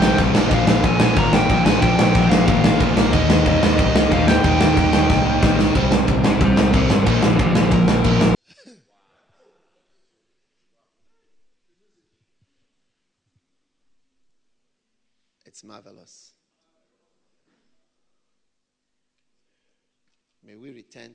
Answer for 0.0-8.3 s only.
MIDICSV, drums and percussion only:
0, 0, Header, 1, 2, 480
1, 0, Start_track
1, 0, Tempo, 327869
1, 748, Time_signature, 4, 2, 24, 8
1, 12224, End_track
2, 0, Start_track
2, 0, Title_t, "Drums"
2, 31, Note_on_c, 9, 38, 113
2, 177, Note_off_c, 9, 38, 0
2, 270, Note_on_c, 9, 36, 113
2, 276, Note_on_c, 9, 49, 69
2, 417, Note_off_c, 9, 36, 0
2, 423, Note_off_c, 9, 49, 0
2, 509, Note_on_c, 9, 38, 112
2, 656, Note_off_c, 9, 38, 0
2, 743, Note_on_c, 9, 49, 64
2, 749, Note_on_c, 9, 36, 113
2, 890, Note_off_c, 9, 49, 0
2, 895, Note_off_c, 9, 36, 0
2, 986, Note_on_c, 9, 38, 124
2, 1132, Note_off_c, 9, 38, 0
2, 1228, Note_on_c, 9, 49, 65
2, 1229, Note_on_c, 9, 36, 118
2, 1375, Note_off_c, 9, 36, 0
2, 1375, Note_off_c, 9, 49, 0
2, 1460, Note_on_c, 9, 38, 126
2, 1606, Note_off_c, 9, 38, 0
2, 1702, Note_on_c, 9, 49, 63
2, 1710, Note_on_c, 9, 36, 116
2, 1848, Note_off_c, 9, 49, 0
2, 1856, Note_off_c, 9, 36, 0
2, 1947, Note_on_c, 9, 38, 112
2, 2093, Note_off_c, 9, 38, 0
2, 2191, Note_on_c, 9, 36, 115
2, 2191, Note_on_c, 9, 49, 63
2, 2337, Note_off_c, 9, 36, 0
2, 2338, Note_off_c, 9, 49, 0
2, 2429, Note_on_c, 9, 38, 117
2, 2576, Note_off_c, 9, 38, 0
2, 2669, Note_on_c, 9, 49, 62
2, 2670, Note_on_c, 9, 36, 113
2, 2816, Note_off_c, 9, 36, 0
2, 2816, Note_off_c, 9, 49, 0
2, 2914, Note_on_c, 9, 38, 127
2, 3060, Note_off_c, 9, 38, 0
2, 3148, Note_on_c, 9, 36, 122
2, 3148, Note_on_c, 9, 49, 68
2, 3294, Note_off_c, 9, 36, 0
2, 3294, Note_off_c, 9, 49, 0
2, 3390, Note_on_c, 9, 38, 121
2, 3536, Note_off_c, 9, 38, 0
2, 3627, Note_on_c, 9, 49, 70
2, 3629, Note_on_c, 9, 36, 122
2, 3774, Note_off_c, 9, 49, 0
2, 3775, Note_off_c, 9, 36, 0
2, 3867, Note_on_c, 9, 38, 121
2, 4014, Note_off_c, 9, 38, 0
2, 4105, Note_on_c, 9, 36, 113
2, 4105, Note_on_c, 9, 49, 71
2, 4251, Note_off_c, 9, 49, 0
2, 4252, Note_off_c, 9, 36, 0
2, 4347, Note_on_c, 9, 38, 114
2, 4494, Note_off_c, 9, 38, 0
2, 4585, Note_on_c, 9, 36, 116
2, 4586, Note_on_c, 9, 49, 70
2, 4732, Note_off_c, 9, 36, 0
2, 4732, Note_off_c, 9, 49, 0
2, 4829, Note_on_c, 9, 38, 127
2, 4975, Note_off_c, 9, 38, 0
2, 5063, Note_on_c, 9, 49, 65
2, 5066, Note_on_c, 9, 36, 115
2, 5209, Note_off_c, 9, 49, 0
2, 5212, Note_off_c, 9, 36, 0
2, 5313, Note_on_c, 9, 38, 119
2, 5459, Note_off_c, 9, 38, 0
2, 5547, Note_on_c, 9, 36, 120
2, 5549, Note_on_c, 9, 49, 64
2, 5693, Note_off_c, 9, 36, 0
2, 5696, Note_off_c, 9, 49, 0
2, 5791, Note_on_c, 9, 38, 126
2, 5938, Note_off_c, 9, 38, 0
2, 6026, Note_on_c, 9, 36, 113
2, 6027, Note_on_c, 9, 49, 66
2, 6172, Note_off_c, 9, 36, 0
2, 6173, Note_off_c, 9, 49, 0
2, 6267, Note_on_c, 9, 38, 123
2, 6413, Note_off_c, 9, 38, 0
2, 6503, Note_on_c, 9, 49, 62
2, 6505, Note_on_c, 9, 36, 118
2, 6649, Note_off_c, 9, 49, 0
2, 6652, Note_off_c, 9, 36, 0
2, 6744, Note_on_c, 9, 38, 125
2, 6891, Note_off_c, 9, 38, 0
2, 6984, Note_on_c, 9, 36, 113
2, 6986, Note_on_c, 9, 49, 69
2, 7130, Note_off_c, 9, 36, 0
2, 7133, Note_off_c, 9, 49, 0
2, 7219, Note_on_c, 9, 38, 117
2, 7366, Note_off_c, 9, 38, 0
2, 7464, Note_on_c, 9, 36, 123
2, 7466, Note_on_c, 9, 38, 71
2, 7610, Note_off_c, 9, 36, 0
2, 7612, Note_off_c, 9, 38, 0
2, 7945, Note_on_c, 9, 36, 119
2, 7947, Note_on_c, 9, 38, 95
2, 8091, Note_off_c, 9, 36, 0
2, 8094, Note_off_c, 9, 38, 0
2, 8183, Note_on_c, 9, 38, 99
2, 8330, Note_off_c, 9, 38, 0
2, 8420, Note_on_c, 9, 51, 70
2, 8422, Note_on_c, 9, 36, 109
2, 8566, Note_off_c, 9, 51, 0
2, 8569, Note_off_c, 9, 36, 0
2, 8665, Note_on_c, 9, 38, 121
2, 8812, Note_off_c, 9, 38, 0
2, 8903, Note_on_c, 9, 36, 105
2, 8904, Note_on_c, 9, 51, 75
2, 9049, Note_off_c, 9, 36, 0
2, 9050, Note_off_c, 9, 51, 0
2, 9142, Note_on_c, 9, 38, 112
2, 9288, Note_off_c, 9, 38, 0
2, 9378, Note_on_c, 9, 51, 66
2, 9382, Note_on_c, 9, 36, 118
2, 9524, Note_off_c, 9, 51, 0
2, 9528, Note_off_c, 9, 36, 0
2, 9622, Note_on_c, 9, 38, 111
2, 9769, Note_off_c, 9, 38, 0
2, 9864, Note_on_c, 9, 36, 112
2, 9864, Note_on_c, 9, 51, 74
2, 10010, Note_off_c, 9, 36, 0
2, 10010, Note_off_c, 9, 51, 0
2, 10101, Note_on_c, 9, 38, 106
2, 10248, Note_off_c, 9, 38, 0
2, 10345, Note_on_c, 9, 36, 116
2, 10345, Note_on_c, 9, 51, 72
2, 10491, Note_off_c, 9, 36, 0
2, 10492, Note_off_c, 9, 51, 0
2, 10579, Note_on_c, 9, 38, 119
2, 10725, Note_off_c, 9, 38, 0
2, 10822, Note_on_c, 9, 51, 74
2, 10824, Note_on_c, 9, 36, 116
2, 10968, Note_off_c, 9, 51, 0
2, 10970, Note_off_c, 9, 36, 0
2, 11059, Note_on_c, 9, 38, 111
2, 11205, Note_off_c, 9, 38, 0
2, 11291, Note_on_c, 9, 51, 81
2, 11301, Note_on_c, 9, 36, 108
2, 11438, Note_off_c, 9, 51, 0
2, 11447, Note_off_c, 9, 36, 0
2, 11535, Note_on_c, 9, 38, 110
2, 11681, Note_off_c, 9, 38, 0
2, 11774, Note_on_c, 9, 51, 76
2, 11782, Note_on_c, 9, 36, 111
2, 11920, Note_off_c, 9, 51, 0
2, 11929, Note_off_c, 9, 36, 0
2, 12021, Note_on_c, 9, 38, 107
2, 12167, Note_off_c, 9, 38, 0
2, 12224, End_track
0, 0, End_of_file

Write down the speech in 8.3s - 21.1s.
It's marvelous. May we return